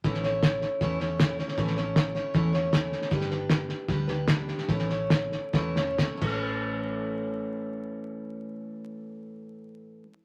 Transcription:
<<
  \new Staff \with { instrumentName = "Steel-string acoustic guitar" } { \time 4/4 \key a \mixolydian \tempo 4 = 146 <a, e a cis' e' cis''>8 <a cis' e' cis''>4. <a, e a cis' e' cis''>8 <a cis' e' cis''>8 <a cis' e' cis''>8 <a cis' e' cis''>8 | <a, e a cis' e' cis''>8 <a cis' e' cis''>4 <a cis' e' cis''>8 <a, e a cis' e' cis''>8 <a cis' e' cis''>8 <a cis' e' cis''>4 | <g d' g' b'>8 <d' g' b'>4. <g d' g' b'>8 <d' g' b'>8 <g d' g' b'>4 | <a, e a cis' e' cis''>8 <a cis' e' cis''>4. <a, e a cis' e' cis''>8 <a cis' e' cis''>8 <a cis' e' cis''>8 <a, e a cis' e' cis''>8~ |
<a, e a cis' e' cis''>1~ | <a, e a cis' e' cis''>1 | }
  \new Staff \with { instrumentName = "Fingered electric bass" } { \clef bass \time 4/4 \key a \mixolydian a,,2 e,2 | a,,2 e,2 | g,,2 d,2 | a,,2 e,,4. a,,8~ |
a,,1~ | a,,1 | }
  \new DrumStaff \with { instrumentName = "Drums" } \drummode { \time 4/4 <bd sn>16 sn16 sn8 <hhp bd sn>8 sn8 <bd sn>8 sn8 <hhp bd sn>8 sn16 sn16 | <bd sn>16 sn16 sn8 <hhp bd sn>8 sn8 <bd sn>8 sn8 <hhp bd sn>8 sn16 sn16 | <bd sn>16 sn16 sn8 <hhp bd sn>8 sn8 <bd sn>8 sn8 <hhp bd sn>8 sn16 sn16 | <bd sn>16 sn16 sn8 <hhp bd sn>8 sn8 <bd sn>8 sn8 <hhp bd sn>8 <cymc bd>8 |
r4 r4 r4 r4 | r4 r4 r4 r4 | }
>>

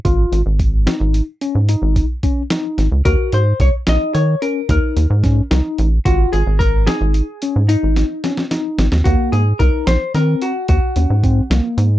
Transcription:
<<
  \new Staff \with { instrumentName = "Hollow-body jazz guitar" } { \time 11/8 \key ees \dorian \tempo 4 = 110 r1 r4. | bes'8 c''8 des''8 ees''8 des''8 bes'8 bes'2 r8 | ges'8 aes'8 bes'8 aes'4. ees'2 r8 | ges'8 aes'8 bes'8 c''8 bes'8 ges'8 ges'2 r8 | }
  \new Staff \with { instrumentName = "Tine electric piano" } { \time 11/8 \key ees \dorian f'4 r8 ees'4 des'8 ees'4 des'8 ees'4 | ges'4 r8 ees'4 des'8 ees'4 des'8 ees'4 | f'4 r8 ees'4 des'8 ees'4 des'8 ees'4 | bes4 ees'4 c'4 r8 des'8 c'8 bes4 | }
  \new Staff \with { instrumentName = "Analog synth bass" } { \clef bass \time 11/8 \key ees \dorian aes,,8 aes,,16 aes,,4 aes,,8 r8 aes,8 aes,,8 r4 r16 aes,,16 des,16 | ees,16 r16 aes,8 c,16 r16 bes,,16 r16 ees8 r8 ees,16 r16 ees,16 aes,8. c,16 r16 a,,8 | aes,,8 aes,,16 aes,,4 aes,,8 r8 aes,8 aes,,8 r4 r16 aes,,16 ees,16 | ees,16 r16 aes,8 c,16 r16 bes,,16 r16 ees8 r8 ees,16 r16 ees,16 aes,8. c,16 r16 aes,8 | }
  \new DrumStaff \with { instrumentName = "Drums" } \drummode { \time 11/8 <hh bd>8 hh8 <hh bd>8 <hh sn>8 hh8 hh8 hh8 <hh bd>8 <hh bd>8 <hh sn>8 <hh sn>8 | <hh bd>8 hh8 <hh bd>8 <hh sn>8 hh8 hh8 <hh bd>8 hh8 <hh bd sn>8 <hh sn>8 hh8 | <hh bd>8 hh8 <hh bd>8 <hh sn>8 hh8 hh8 hh8 <hh sn>8 <hh sn>16 sn16 <hh sn>8 <hh sn>16 sn16 | <hh bd>8 hh8 <hh bd>8 <hh sn>8 <hh sn>8 hh8 <hh bd>8 hh8 <hh bd>8 <hh sn>8 hh8 | }
>>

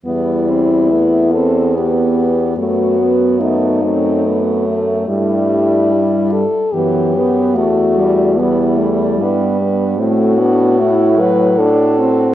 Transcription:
<<
  \new Staff \with { instrumentName = "French horn" } { \time 3/4 \key e \minor \tempo 4 = 73 e'4. a'8 g'4 | fis'4 dis'4. r8 | e'4. a'8 g'4 | fis'4 e'4. r8 |
fis'4. b'8 a'4 | }
  \new Staff \with { instrumentName = "French horn" } { \time 3/4 \key e \minor g4 a8 b4. | b4 a8 c'8 b8 a8~ | a4 g8 r8 b8 b8 | a4 g4 b8 b8 |
c'8 d'8 e'8 fis'4. | }
  \new Staff \with { instrumentName = "French horn" } { \time 3/4 \key e \minor b8 c'8 b8 c'8 b4 | a8 b8 b8 a4. | g4. r8 e8 b8 | a8 g8 b8 a8 g4 |
a8 b8 a8 fis8 d'8 c'8 | }
  \new Staff \with { instrumentName = "French horn" } { \clef bass \time 3/4 \key e \minor e,2. | fis,2. | g,4. r8 fis,4 | e,2 g,4 |
a,2. | }
>>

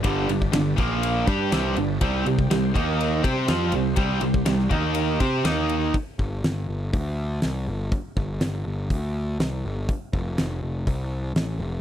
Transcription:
<<
  \new Staff \with { instrumentName = "Tonewheel organ" } { \time 4/4 \key c \major \tempo 4 = 122 <d' g' b' d''>4. <bes f' bes' f''>4 <d' g' b' d''>4. | <c' g' c'' g''>4. <bes ees' bes' ees''>4 <g c' g' c''>4.~ | <g c' g' c''>4. <bes ees' bes' ees''>4 r8 <bes ees' bes' ees''>4 | r1 |
r1 | r1 | }
  \new Staff \with { instrumentName = "Distorted electric guitar" } { \clef bass \time 4/4 \key c \major <g, d g>8 <g, d>8 <g, d>8 <bes, f bes>4 <g d' g'>8 <c g c'>8 <g, d>8 | <c g c'>8 <c g>8 <c g>8 <ees bes ees'>4 <c' g' c''>8 <f c' f'>8 <c g>8 | <c g c'>8 <c g>8 <c g>8 <ees bes ees'>4 <c' g' c''>8 <ees bes ees'>4 | r1 |
r1 | r1 | }
  \new Staff \with { instrumentName = "Overdriven electric guitar" } { \clef bass \time 4/4 \key c \major <g, d g>8 <g, d>8 <g, d>8 <bes, f bes>4 <g d' g'>8 <c g c'>8 <g, d>8 | <c g c'>8 <c g>8 <c g>8 <ees bes ees'>4 <c' g' c''>8 <f c' f'>8 <c g>8 | <c g c'>8 <c g>8 <c g>8 <ees bes ees'>4 <c' g' c''>8 <ees bes ees'>4 | r1 |
r1 | r1 | }
  \new Staff \with { instrumentName = "Picked electric bass" } { \clef bass \time 4/4 \key c \major g,,8 g,,8 g,,8 bes,,4 g,8 c,8 g,,8 | c,8 c,8 c,8 ees,4 c8 f,8 c,8 | c,8 c,8 c,8 ees,4 c8 ees,4 | r8 g,,8 g,,8 g,,8 d,4 c,8 g,,8 |
r8 g,,8 g,,8 g,,8 d,4 c,8 g,,8 | r8 f,,8 f,,8 f,,8 c,4 a,,8 f,,8 | }
  \new DrumStaff \with { instrumentName = "Drums" } \drummode { \time 4/4 <bd cymr>8 cymr16 bd16 <cymr sn>8 <bd cymr>8 cymr8 <bd cymr>8 <cymr sn>8 cymr8 | <bd cymr>8 cymr16 bd16 <cymr sn>8 <bd cymr>8 cymr8 <bd cymr>8 <cymr sn>8 cymr8 | <bd cymr>8 cymr16 bd16 <cymr sn>16 sn16 <bd cymr>8 cymr8 <bd cymr>8 <cymr sn>8 cymr8 | <hho bd>8 bd8 <hho sn>4 <hho bd>4 <hho sn>4 |
<hho bd>8 bd8 <hho sn>4 <hho bd>4 <hho sn>4 | <hho bd>8 bd8 <hho sn>4 <hho bd>4 <hho sn>4 | }
>>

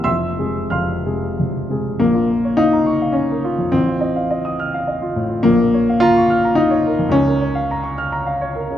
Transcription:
\new Staff \with { instrumentName = "Grand piano" } { \time 3/4 \key f \minor \tempo 4 = 106 << { <e'' c''' e'''>4 <f'' c''' f'''>4. r8 | \key bes \minor bes4 ees'4 des'4 | c'2~ c'8 r8 | bes4 f'4 ees'4 |
des'2~ des'8 r8 | } \\ { <f,, f,>8 <c aes aes'>8 <f,, f,>8 <c aes aes'>8 <f,, f,>8 <c aes aes'>8 | bes,,16 f'16 bes'16 des''16 f''16 bes''16 des'''16 f''16 des''16 bes'16 f'16 f,16 | a,,16 f'16 ees''16 f''16 ees''16 ees'''16 f'''16 f''16 ees''16 f'16 a,16 f'16 | bes,,16 bes'16 des''16 f''16 bes''16 des'''16 f'''16 bes''16 f''16 des''16 bes'16 f,16 |
des,16 bes'16 des''16 f''16 bes''16 des'''16 f'''16 bes''16 f''16 des''16 bes'16 des16 | } >> }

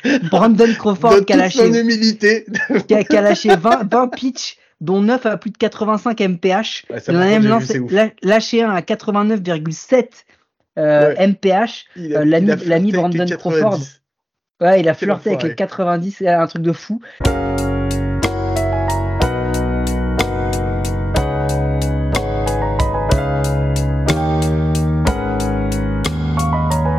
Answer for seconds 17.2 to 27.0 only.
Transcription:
<<
  \new Staff \with { instrumentName = "Grand piano" } { \time 6/8 \key fis \major \tempo 4. = 61 << { r2 e''16 gis''16 ais''8 | r2. | r2 <b' gis''>16 <cis'' ais''>16 <dis'' b''>16 <b' gis''>16~ | <b' gis''>16 r2 r8. |
r2 <eis'' cis'''>16 <dis'' b''>16 <cis'' ais''>16 <b' gis''>16 | } \\ { <cis' fis' gis' ais' eis''>4 r8 <e' fis' ais' cis'' fis''>4 r8 | <dis' fis' ais' b' fis''>4 r8 <dis' fis' ais' b' fis''>4 r8 | <dis' gis' b' cis'' fis''>4 r8 <dis' gis' b' cis'' fis''>4 r8 | <dis' gis' b' cis'' e'' eis''>4 r8 <dis' g' ais' cis'' eis'' g''>4 r8 |
<cis' gis' ais' b' fis''>4 r2 | } >> }
  \new Staff \with { instrumentName = "Grand piano" } { \clef bass \time 6/8 \key fis \major r2. | b,4. r4. | cis4. r4. | cis4. dis4. |
gis,4. r4. | }
  \new Staff \with { instrumentName = "Fingered electric bass" } { \clef bass \time 6/8 \key fis \major fis,,4. fis,,4. | b,,4. fis,,4. | cis,4. gis,,4. | cis,4. dis,4. |
gis,,4. dis,4. | }
  \new DrumStaff \with { instrumentName = "Drums" } \drummode { \time 6/8 <hh bd>8 hh8 hh8 <hh ss>8 hh8 hh8 | <hh bd>8 hh8 hh8 <hh ss>8 hh8 hh8 | <hh bd>8 hh8 hh8 <hh ss>8 hh8 <hh bd>8 | <hh bd>8 hh8 hh8 <hh ss>8 hh8 hh8 |
<hh bd>8 hh8 hh8 <hh ss>8 hh8 hh8 | }
>>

